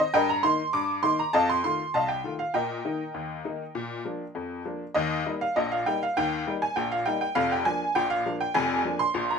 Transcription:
0.00 0.14 D#5 loud
0.14 0.39 G2 loud
0.14 0.28 A#4 loud
0.14 0.28 D#5 loud
0.14 0.29 G5 loud
0.29 0.44 A#5 loud
0.43 0.60 D#3 medium
0.43 0.60 A#3 medium
0.43 0.61 D#4 medium
0.43 0.67 C6 loud
0.73 0.99 G2 medium
0.73 1.02 D6 loud
1.03 1.20 D#3 medium
1.03 1.20 A#3 medium
1.03 1.20 D#4 medium
1.03 1.18 C6 loud
1.19 1.34 A#5 medium
1.33 1.59 F2 loud
1.33 1.48 D#5 loud
1.33 1.48 F5 medium
1.33 1.48 A5 loud
1.49 1.63 C6 loud
1.64 1.81 D#3 medium
1.64 1.81 A3 medium
1.64 1.81 F4 medium
1.64 1.92 C6 loud
1.94 2.20 C2 medium
1.94 2.09 D#5 medium
1.94 2.08 F5 medium
1.94 2.09 A5 loud
2.08 2.33 G5 medium
2.24 2.41 D#3 soft
2.24 2.41 A3 medium
2.24 2.41 F4 medium
2.39 2.54 F5 medium
2.54 2.80 A#2 medium
2.54 4.62 A#4 medium
2.54 4.62 D#5 medium
2.54 4.23 G5 medium
2.85 3.01 D#3 medium
2.85 3.01 A#3 soft
2.85 3.02 D#4 medium
3.14 3.40 D#2 medium
3.45 3.61 D#3 soft
3.45 3.61 A#3 soft
3.45 3.62 D#4 medium
3.75 4.01 A#2 medium
4.05 4.22 F3 soft
4.05 4.22 A#3 soft
4.05 4.22 D4 soft
4.35 4.61 F2 medium
4.65 4.82 F3 soft
4.65 4.82 A#3 soft
4.65 4.82 D4 soft
4.94 5.21 D#2 loud
4.94 5.21 D#3 medium
4.94 5.31 D#5 loud
5.26 5.43 G3 medium
5.26 5.43 A#3 medium
5.26 5.43 D#4 medium
5.41 5.56 F5 medium
5.56 5.82 A#1 medium
5.56 5.82 A#2 medium
5.56 5.71 D#5 medium
5.72 5.86 F5 medium
5.86 6.03 G3 medium
5.86 6.03 A#3 medium
5.86 6.03 D#4 medium
5.86 6.01 G5 loud
6.03 6.17 F5 medium
6.17 6.42 D#2 loud
6.17 6.42 D#3 medium
6.17 6.53 G5 loud
6.47 6.63 G3 medium
6.47 6.63 A#3 medium
6.47 6.64 D#4 medium
6.62 6.77 G#5 loud
6.76 7.02 A#1 medium
6.76 7.02 A#2 medium
6.76 6.91 G5 loud
6.92 7.06 F5 medium
7.06 7.23 G3 medium
7.06 7.23 A#3 medium
7.06 7.23 D#4 medium
7.06 7.20 G5 loud
7.21 7.36 G5 loud
7.35 7.61 F1 medium
7.35 7.61 F2 loud
7.35 7.51 F5 loud
7.52 7.66 G5 medium
7.65 7.82 F3 medium
7.65 7.82 A#3 medium
7.65 7.83 D4 medium
7.65 7.94 G#5 loud
7.95 8.21 A#1 medium
7.95 8.21 A#2 medium
7.95 8.10 G5 loud
8.10 8.34 F5 loud
8.26 8.42 F3 medium
8.26 8.42 A#3 medium
8.26 8.43 D4 medium
8.41 8.55 G5 loud
8.54 8.81 F1 loud
8.54 8.80 F2 loud
8.54 8.97 G#5 loud
8.85 9.01 F3 medium
8.85 9.02 A#3 medium
8.85 9.02 D4 medium
8.99 9.28 C6 loud
9.14 9.38 A#1 medium
9.14 9.38 A#2 medium
9.30 9.38 A#5 medium

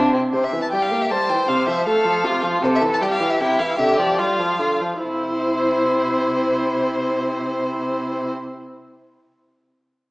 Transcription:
0.00 0.11 C3 soft
0.00 0.13 D4 soft
0.13 0.21 C4 soft
0.33 0.54 C3 soft
0.33 0.64 C3 soft
0.33 0.46 C5 medium
0.44 0.61 E5 soft
0.53 0.74 E3 soft
0.62 0.66 A5 medium
0.72 0.92 G3 soft
0.72 1.13 G4 soft
0.72 0.83 G5 soft
0.82 1.03 F5 soft
0.91 1.12 A#3 soft
1.02 1.12 E5 soft
1.10 1.31 G3 soft
1.10 1.87 C5 soft
1.10 1.31 A5 medium
1.29 1.48 E3 soft
1.29 1.50 G5 medium
1.48 1.69 C3 soft
1.48 1.79 C3 soft
1.48 1.67 F5 medium
1.68 1.88 F3 soft
1.68 1.86 E5 medium
1.86 2.06 A3 soft
1.86 2.27 A4 medium
1.86 2.43 F5 medium
2.05 2.25 F3 soft
2.24 2.45 C3 soft
2.24 2.65 F4 soft
2.43 2.62 F3 soft
2.62 2.83 C3 soft
2.62 2.94 C3 medium
2.62 3.02 A4 soft
2.62 2.68 C5 medium
2.75 2.82 E5 medium
2.82 3.03 E3 soft
2.93 2.97 A5 medium
3.01 3.22 G3 soft
3.01 3.40 G4 soft
3.01 3.06 G5 medium
3.11 3.32 F5 medium
3.20 3.43 E3 soft
3.30 3.42 E5 medium
3.40 3.62 C3 soft
3.40 3.78 E4 soft
3.40 3.61 G5 medium
3.59 3.79 E3 soft
3.59 3.81 F5 medium
3.79 4.11 C3 soft
3.79 4.00 D3 soft
3.79 4.20 G4 soft
3.79 3.99 E5 medium
3.99 4.21 F3 soft
3.99 4.21 D5 medium
4.18 4.40 G3 soft
4.18 4.59 F4 soft
4.18 4.82 F5 medium
4.39 4.61 F3 soft
4.59 4.82 D3 soft
4.59 4.81 F4 soft
4.81 5.02 F3 soft
5.02 8.29 C3 soft
5.02 8.28 E4 soft
5.02 8.28 C5 soft
5.02 8.29 C5 soft

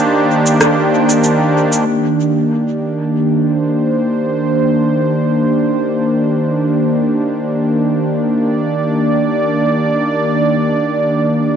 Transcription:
0.00 11.56 D#3 medium
0.00 11.56 A#3 medium
0.00 11.56 D4 medium
0.00 11.56 G4 medium
0.00 1.87 C5 medium
0.46 cabasa medium
0.61 cross-stick medium
0.61 cabasa soft
1.09 cabasa medium
1.24 cabasa soft
1.73 cabasa medium
3.33 8.46 C5 medium
8.28 11.56 D5 medium

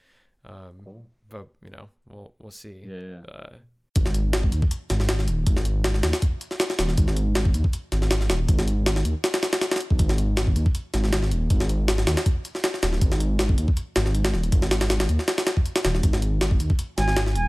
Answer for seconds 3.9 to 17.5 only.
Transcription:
3.96 4.51 G#1 loud
3.96 kick loud
3.96 closed hi-hat medium
4.06 snare medium
4.14 closed hi-hat medium
4.33 snare loud
4.33 closed hi-hat medium
4.43 kick medium
4.52 4.62 D#2 medium
4.52 closed hi-hat medium
4.62 kick medium
4.71 closed hi-hat medium
4.90 5.29 G#1 medium
4.90 snare soft
4.90 closed hi-hat medium
5.00 snare soft
5.09 snare loud
5.09 closed hi-hat medium
5.19 snare soft
5.28 5.45 D#1 medium
5.28 closed hi-hat medium
5.47 6.02 G#1 medium
5.47 kick loud
5.47 closed hi-hat medium
5.57 snare medium
5.65 closed hi-hat medium
5.84 snare loud
5.84 closed hi-hat medium
5.94 snare soft
6.03 6.12 D#2 medium
6.03 snare loud
6.03 closed hi-hat medium
6.13 snare loud
6.13 closed hi-hat medium
6.22 kick loud
6.22 closed hi-hat medium
6.41 closed hi-hat medium
6.51 snare soft
6.60 snare loud
6.60 closed hi-hat medium
6.70 snare medium
6.79 6.96 D#1 medium
6.79 snare medium
6.79 closed hi-hat medium
6.89 snare soft
6.98 7.53 G#1 medium
6.98 kick loud
6.98 closed hi-hat medium
7.08 snare soft
7.17 closed hi-hat medium
7.35 snare loud
7.35 closed hi-hat medium
7.45 kick medium
7.54 7.63 D#2 medium
7.54 closed hi-hat medium
7.64 kick medium
7.73 closed hi-hat medium
7.92 8.31 G#1 medium
7.92 snare soft
7.92 closed hi-hat medium
8.02 snare soft
8.11 snare loud
8.11 closed hi-hat medium
8.21 snare soft
8.30 8.47 D#1 medium
8.30 snare loud
8.30 closed hi-hat medium
8.49 9.04 G#1 medium
8.49 kick loud
8.49 closed hi-hat medium
8.59 snare medium
8.68 closed hi-hat medium
8.86 snare loud
8.86 closed hi-hat medium
8.96 snare medium
9.05 9.14 D#2 medium
9.05 closed hi-hat medium
9.24 snare loud
9.24 closed hi-hat medium
9.34 snare medium
9.34 closed hi-hat medium
9.43 snare medium
9.43 closed hi-hat medium
9.53 snare loud
9.53 closed hi-hat medium
9.61 snare medium
9.61 closed hi-hat medium
9.71 snare medium
9.71 closed hi-hat medium
9.76 snare medium
9.76 closed hi-hat medium
9.80 closed hi-hat medium
9.90 9.99 B1 medium
9.90 kick medium
9.99 10.55 G#1 medium
9.99 kick loud
9.99 closed hi-hat medium
10.09 snare soft
10.18 closed hi-hat medium
10.37 snare loud
10.37 closed hi-hat medium
10.47 kick medium
10.56 10.65 D#2 medium
10.56 closed hi-hat medium
10.66 kick medium
10.75 closed hi-hat medium
10.94 11.33 G#1 medium
10.94 snare soft
10.94 closed hi-hat medium
11.04 snare soft
11.13 snare loud
11.13 closed hi-hat medium
11.23 snare soft
11.31 11.49 D#1 medium
11.31 closed hi-hat medium
11.50 12.06 G#1 loud
11.50 kick loud
11.50 closed hi-hat medium
11.60 snare medium
11.69 closed hi-hat medium
11.88 snare loud
11.88 closed hi-hat medium
11.98 snare medium
12.07 12.16 D#2 medium
12.07 snare loud
12.07 closed hi-hat medium
12.17 snare loud
12.17 closed hi-hat medium
12.26 kick loud
12.26 closed hi-hat medium
12.45 closed hi-hat medium
12.55 snare soft
12.64 snare loud
12.64 closed hi-hat medium
12.74 snare medium
12.83 13.00 D#1 medium
12.83 snare loud
12.83 closed hi-hat medium
12.93 snare soft
13.01 13.57 G#1 loud
13.01 kick loud
13.01 closed hi-hat medium
13.12 snare soft
13.20 closed hi-hat medium
13.39 snare loud
13.39 closed hi-hat medium
13.49 kick medium
13.58 13.67 D#2 medium
13.58 closed hi-hat medium
13.68 kick medium
13.77 closed hi-hat medium
13.96 14.35 G#1 medium
13.96 snare loud
13.96 closed hi-hat medium
14.06 snare soft
14.15 closed hi-hat medium
14.25 snare loud
14.25 closed hi-hat medium
14.33 14.51 D#1 medium
14.33 snare soft
14.43 closed hi-hat medium
14.52 15.08 G#1 loud
14.52 kick loud
14.52 closed hi-hat medium
14.62 snare medium
14.71 snare loud
14.71 closed hi-hat medium
14.81 snare medium
14.81 closed hi-hat medium
14.90 snare loud
14.90 closed hi-hat medium
15.00 snare loud
15.00 closed hi-hat medium
15.09 15.18 D#2 medium
15.09 closed hi-hat medium
15.19 snare medium
15.28 snare loud
15.28 closed hi-hat medium
15.38 snare loud
15.38 closed hi-hat medium
15.47 snare medium
15.47 closed hi-hat medium
15.57 kick medium
15.66 closed hi-hat medium
15.76 snare loud
15.76 closed hi-hat medium
15.85 16.02 D#1 medium
15.85 snare medium
15.85 closed hi-hat medium
15.95 snare soft
16.03 16.59 G#1 loud
16.03 kick loud
16.03 closed hi-hat medium
16.13 snare medium
16.22 closed hi-hat medium
16.41 snare loud
16.41 closed hi-hat medium
16.51 kick medium
16.60 16.69 D#2 medium
16.60 closed hi-hat medium
16.70 kick medium
16.79 closed hi-hat medium
16.98 17.37 G#1 medium
16.98 17.21 G#5 medium
16.98 snare soft
16.98 closed hi-hat medium
17.08 snare soft
17.17 snare loud
17.17 closed hi-hat medium
17.27 snare soft
17.35 17.48 D#1 medium
17.35 17.48 G#5 medium
17.35 closed hi-hat medium

